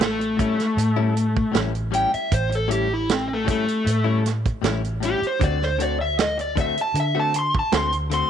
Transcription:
0.00 0.52 A1 loud
0.00 1.52 A3 medium
0.00 snare loud
0.00 closed hi-hat medium
0.19 muted clean electric guitar stroke soft
0.19 closed hi-hat soft
0.37 0.59 A2 medium
0.37 0.59 G3 medium
0.37 0.58 C#4 medium
0.37 0.57 E4 medium
0.37 kick medium
0.37 closed hi-hat medium
0.58 muted clean electric guitar stroke soft
0.58 snare soft
0.58 closed hi-hat soft
0.77 1.42 A2 loud
0.77 muted clean electric guitar stroke soft
0.77 closed hi-hat medium
0.96 1.13 A2 medium
0.96 1.14 G3 medium
0.96 1.15 C#4 medium
0.96 1.15 E4 medium
1.15 muted clean electric guitar stroke soft
1.15 closed hi-hat medium
1.37 kick medium
1.52 2.04 A1 medium
1.52 1.74 A2 medium
1.52 1.74 G3 medium
1.52 1.73 C#4 medium
1.52 1.72 E4 medium
1.52 snare loud
1.52 closed hi-hat medium
1.73 muted clean electric guitar stroke soft
1.73 closed hi-hat soft
1.91 2.13 A2 medium
1.91 2.11 G3 medium
1.91 2.11 C#4 medium
1.91 2.10 E4 medium
1.91 2.14 G5 loud
1.91 closed hi-hat medium
2.11 2.32 E5 medium
2.11 muted clean electric guitar stroke soft
2.11 muted fingered electric bass stroke soft
2.11 closed hi-hat soft
2.32 3.61 A1 loud
2.32 2.53 C5 medium
2.32 kick loud
2.32 closed hi-hat medium
2.50 muted clean electric guitar stroke soft
2.50 closed hi-hat soft
2.55 2.72 A4 medium
2.68 2.90 A2 medium
2.68 2.89 G3 medium
2.68 2.88 C#4 medium
2.68 2.88 E4 medium
2.68 closed hi-hat medium
2.73 2.92 G4 medium
2.89 muted clean electric guitar stroke soft
2.94 3.10 E4 medium
3.09 3.31 C4 medium
3.09 snare loud
3.09 closed hi-hat medium
3.28 muted clean electric guitar stroke soft
3.33 3.49 A3 medium
3.45 3.67 A2 medium
3.45 3.67 G3 medium
3.45 3.66 C#4 medium
3.45 3.65 E4 medium
3.45 kick medium
3.45 closed hi-hat medium
3.50 4.24 A3 loud
3.66 muted clean electric guitar stroke soft
3.66 closed hi-hat soft
3.85 4.51 A2 medium
3.85 muted clean electric guitar stroke soft
3.85 closed hi-hat medium
4.04 4.22 A2 medium
4.04 4.23 G3 medium
4.04 4.23 C#4 medium
4.04 4.24 E4 medium
4.24 muted clean electric guitar stroke soft
4.24 snare soft
4.24 closed hi-hat medium
4.46 kick medium
4.46 closed hi-hat soft
4.62 5.13 A1 medium
4.62 4.83 A2 medium
4.62 4.83 G3 medium
4.62 4.82 C#4 medium
4.62 4.82 E4 medium
4.62 snare loud
4.62 closed hi-hat medium
4.83 muted clean electric guitar stroke soft
4.83 closed hi-hat soft
5.00 5.22 A2 medium
5.00 5.22 G3 medium
5.00 5.21 C#4 medium
5.00 5.20 E4 medium
5.00 closed hi-hat medium
5.05 5.24 G4 loud
5.22 muted clean electric guitar stroke soft
5.22 muted fingered electric bass stroke soft
5.22 closed hi-hat soft
5.27 5.43 C5 medium
5.40 6.71 D2 loud
5.40 5.61 D3 medium
5.40 5.61 A3 medium
5.40 5.60 C4 medium
5.40 5.59 F#4 medium
5.40 kick loud
5.40 closed hi-hat medium
5.44 5.63 D5 medium
5.60 5.81 C5 medium
5.60 muted clean electric guitar stroke soft
5.60 snare soft
5.79 6.00 D3 medium
5.79 5.99 A3 medium
5.79 5.99 C4 medium
5.79 5.98 F#4 medium
5.79 6.01 D5 medium
5.79 closed hi-hat medium
5.99 6.19 E5 medium
5.99 muted clean electric guitar stroke soft
6.19 6.39 D#5 medium
6.19 snare loud
6.19 closed hi-hat medium
6.38 6.58 D5 medium
6.38 muted clean electric guitar stroke soft
6.38 closed hi-hat soft
6.56 6.77 D3 medium
6.56 6.77 A3 medium
6.56 6.76 C4 medium
6.56 6.75 F#4 medium
6.56 kick medium
6.56 closed hi-hat medium
6.60 6.79 E5 medium
6.76 muted clean electric guitar stroke soft
6.76 closed hi-hat soft
6.81 6.97 A5 medium
6.94 7.60 D3 medium
6.94 muted clean electric guitar stroke soft
6.94 closed hi-hat medium
7.00 7.18 E5 medium
7.15 7.33 D3 medium
7.15 7.33 A3 medium
7.15 7.34 C4 medium
7.15 7.34 F#4 medium
7.20 7.36 A5 medium
7.34 muted clean electric guitar stroke soft
7.34 closed hi-hat medium
7.39 7.57 C6 medium
7.55 kick medium
7.59 7.75 A5 medium
7.72 8.22 D2 medium
7.72 7.93 D3 medium
7.72 7.93 A3 medium
7.72 7.92 C4 medium
7.72 7.91 F#4 medium
7.72 7.94 C6 loud
7.72 snare loud
7.72 closed hi-hat medium
7.92 muted clean electric guitar stroke soft
7.92 closed hi-hat soft
8.10 8.30 D3 medium
8.10 8.30 A3 medium
8.10 8.30 C4 medium
8.10 8.30 F#4 medium
8.10 closed hi-hat medium
8.14 8.30 C6 medium

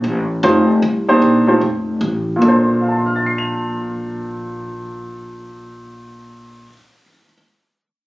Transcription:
0.04 0.42 A1 loud
0.43 0.82 F1 loud
0.43 0.67 A3 medium
0.43 0.67 D#4 medium
0.43 0.67 F4 medium
0.43 0.67 G4 medium
0.43 0.67 C5 medium
0.82 1.21 C2 loud
1.09 1.46 A#3 medium
1.09 1.46 D4 medium
1.09 1.46 D#4 medium
1.09 1.46 G4 medium
1.09 1.46 C5 medium
1.22 1.61 A#1 medium
1.47 1.60 A3 medium
1.47 1.61 D#4 medium
1.47 1.61 F4 medium
1.47 1.61 G4 medium
1.47 1.61 C5 medium
1.61 2.00 F1 medium
2.01 2.40 A1 loud
2.36 6.62 A#2 medium
2.36 6.65 A#3 medium
2.42 6.64 A#1 loud
2.42 6.68 D4 medium
2.42 6.71 A4 medium
2.48 6.74 C5 medium
2.81 7.03 F5 soft
2.88 7.07 A5 soft
2.97 7.11 C6 soft
3.06 7.16 F6 soft
3.16 7.20 A6 soft
3.26 7.26 C7 soft
3.38 7.32 F7 soft

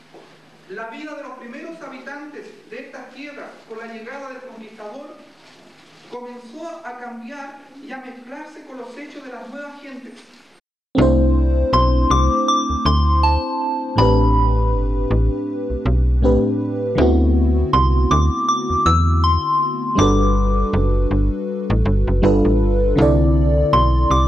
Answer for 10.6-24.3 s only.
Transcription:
10.95 11.64 C2 loud
10.95 13.93 A3 medium
10.95 13.92 C4 medium
10.95 13.94 D4 medium
11.00 13.95 E4 medium
11.00 13.96 C5 medium
11.73 12.06 B1 medium
11.73 12.12 C6 medium
12.10 12.29 C2 medium
12.10 12.46 D6 medium
12.48 12.83 D6 medium
12.70 12.76 D2 soft
12.85 13.38 D2 medium
12.85 13.20 C6 medium
13.23 14.00 A5 medium
13.96 14.74 A1 loud
13.96 16.18 A2 medium
13.96 16.18 A3 medium
13.96 16.19 C4 medium
13.96 16.19 D4 medium
13.96 14.69 B5 medium
14.01 16.20 G4 medium
14.01 16.21 B4 medium
14.73 15.06 G1 loud
15.11 15.30 A1 medium
15.70 15.76 B1 soft
15.86 16.38 B1 medium
16.22 16.97 A2 medium
16.22 16.95 A3 medium
16.22 16.97 C4 medium
16.22 16.98 D4 medium
16.22 16.99 G4 medium
16.22 16.99 B4 medium
16.95 17.64 D2 loud
16.95 19.92 D3 medium
16.95 19.93 A3 medium
16.95 19.94 C4 medium
16.95 19.94 E4 medium
17.01 19.96 B3 medium
17.01 19.95 F#4 medium
17.73 18.06 C2 loud
17.73 18.12 C6 medium
18.11 18.30 D2 medium
18.11 18.45 D6 medium
18.49 18.87 D6 medium
18.70 18.76 E2 soft
18.86 19.38 E2 medium
18.86 19.00 E6 medium
19.24 20.00 C6 medium
19.95 20.64 G1 loud
19.95 22.18 G3 medium
19.95 22.18 D4 medium
19.95 22.19 F#4 medium
19.95 20.69 D6 medium
20.00 22.20 A4 medium
20.00 22.21 B4 medium
20.73 21.06 F#1 loud
21.11 21.30 G1 medium
21.70 21.84 A1 loud
21.85 22.05 G1 medium
22.07 22.21 F#1 medium
22.22 22.42 G1 loud
22.22 22.97 G3 medium
22.22 22.98 D4 medium
22.22 22.98 F4 medium
22.22 22.99 A4 medium
22.22 22.99 B4 medium
22.45 22.62 A1 medium
22.61 22.94 G1 medium
22.96 23.64 C2 loud
22.96 24.28 D3 medium
22.96 24.28 C4 medium
22.96 24.28 E4 medium
23.00 24.28 A4 medium
23.00 24.28 D5 medium
23.73 24.06 B1 loud
23.73 24.08 C6 medium
24.10 24.28 C2 medium
24.10 24.28 D6 medium

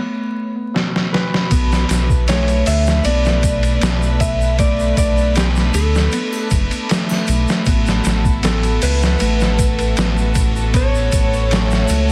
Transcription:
0.00 1.76 A3 medium
0.00 1.51 B3 medium
0.74 1.56 B2 medium
0.74 snare medium
0.96 snare medium
1.13 3.18 B4 loud
1.13 snare medium
1.34 snare medium
1.51 1.85 B1 medium
1.51 7.63 A3 medium
1.51 3.05 B3 loud
1.51 7.63 D4 medium
1.51 7.63 B4 medium
1.51 kick loud
1.51 ride medium
1.51 shaker soft
1.72 snare medium
1.72 shaker soft
1.89 2.63 B1 medium
1.89 snare medium
1.89 ride medium
1.89 shaker medium
2.10 kick loud
2.10 shaker soft
2.28 4.59 A3 medium
2.28 2.64 C#5 loud
2.28 snare loud
2.28 ride medium
2.28 shaker soft
2.48 ride soft
2.48 shaker soft
2.66 3.01 D2 loud
2.66 3.03 E5 loud
2.66 open hi-hat medium
2.66 shaker medium
2.86 snare medium
2.86 shaker soft
3.04 3.78 B1 medium
3.04 3.82 B3 medium
3.04 4.24 D5 loud
3.04 ride medium
3.04 shaker soft
3.25 snare soft
3.25 shaker soft
3.43 kick medium
3.43 ride medium
3.43 shaker medium
3.63 ride soft
3.63 shaker soft
3.81 4.94 B1 loud
3.81 5.36 B3 medium
3.81 snare loud
3.81 ride medium
3.81 shaker soft
4.02 shaker soft
4.20 4.56 E5 loud
4.20 kick medium
4.20 ride medium
4.20 shaker medium
4.41 shaker soft
4.59 6.89 A3 medium
4.59 4.97 D5 loud
4.59 kick loud
4.59 ride medium
4.59 shaker medium
4.79 shaker soft
4.97 5.71 B1 medium
4.97 5.34 D5 medium
4.97 kick loud
4.97 ride medium
4.97 shaker loud
5.18 shaker soft
5.36 6.12 B3 medium
5.36 5.47 G4 medium
5.36 snare loud
5.36 ride medium
5.36 shaker medium
5.56 snare soft
5.56 shaker soft
5.74 6.08 D2 loud
5.74 6.47 A4 medium
5.74 ride medium
5.74 triangle medium
5.74 shaker loud
5.95 snare soft
5.95 shaker soft
6.12 7.66 B3 loud
6.12 ride medium
6.12 shaker medium
6.33 triangle medium
6.33 shaker soft
6.51 6.69 F#1 medium
6.51 kick loud
6.51 ride medium
6.51 shaker medium
6.71 ride soft
6.71 shaker soft
6.89 9.20 A3 medium
6.89 snare loud
6.89 ride medium
6.89 shaker medium
7.09 snare soft
7.09 triangle medium
7.09 shaker soft
7.28 7.46 B1 medium
7.28 ride medium
7.28 shaker medium
7.48 snare medium
7.48 shaker soft
7.66 8.01 A1 loud
7.66 8.43 B3 medium
7.66 10.71 E4 medium
7.66 12.11 F#4 medium
7.66 12.11 A4 medium
7.66 kick loud
7.66 ride medium
7.66 shaker medium
7.86 snare medium
7.86 shaker soft
8.05 8.79 A1 medium
8.05 snare medium
8.05 ride medium
8.05 shaker medium
8.25 kick loud
8.25 shaker soft
8.43 9.97 B3 loud
8.43 8.84 A4 loud
8.43 snare loud
8.43 ride medium
8.43 shaker medium
8.63 ride soft
8.63 shaker soft
8.82 9.16 C#2 loud
8.82 10.32 B4 loud
8.82 open hi-hat medium
8.82 shaker medium
9.02 snare medium
9.02 shaker soft
9.20 9.94 A1 medium
9.20 11.51 A3 medium
9.20 ride medium
9.20 shaker medium
9.40 snare soft
9.40 shaker soft
9.59 kick loud
9.59 ride medium
9.59 shaker loud
9.79 ride soft
9.79 shaker soft
9.97 11.09 A1 loud
9.97 10.74 B3 medium
9.97 snare loud
9.97 ride medium
9.97 shaker medium
10.18 shaker soft
10.35 kick loud
10.35 ride medium
10.35 shaker medium
10.56 shaker soft
10.74 12.11 B3 loud
10.74 12.11 C#5 loud
10.74 12.11 F#5 medium
10.74 kick loud
10.74 ride medium
10.74 shaker soft
10.95 shaker soft
11.12 11.86 A1 medium
11.12 kick medium
11.12 ride medium
11.12 shaker loud
11.34 shaker soft
11.51 12.11 A3 medium
11.51 snare loud
11.51 ride medium
11.51 shaker soft
11.71 snare medium
11.71 shaker soft
11.88 12.11 C#2 loud
11.88 ride medium
11.88 triangle medium
11.88 shaker loud

